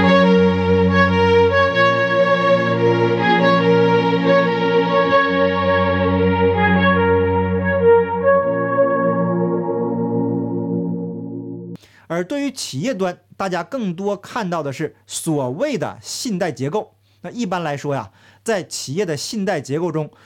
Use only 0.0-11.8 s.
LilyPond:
<<
  \new Staff \with { instrumentName = "Violin section" } { \time 4/4 \key bes \minor \tempo 4 = 143 des''8 bes'4. des''8 bes'4 des''8 | des''8 des''2 bes'4 aes'8 | des''8 bes'4. des''8 bes'4 des''8 | des''8 des''2 bes'4 aes'8 |
des''8 bes'4. des''8 bes'4 des''8 | des''2. r4 | r1 | }
  \new Staff \with { instrumentName = "String section" } { \clef bass \time 4/4 \key bes \minor << { <des' bes'>1 | <des' bes'>1~ | <des' bes'>1~ | <des' bes'>1~ |
<des' bes'>1 | <bes, f des' bes'>1~ | <bes, f des' bes'>1 | } \\ { <ges, ges>1 | <bes, f>1~ | <bes, f>1 | <ges, ges>1~ |
<ges, ges>1 | r1 | r1 | } >> }
>>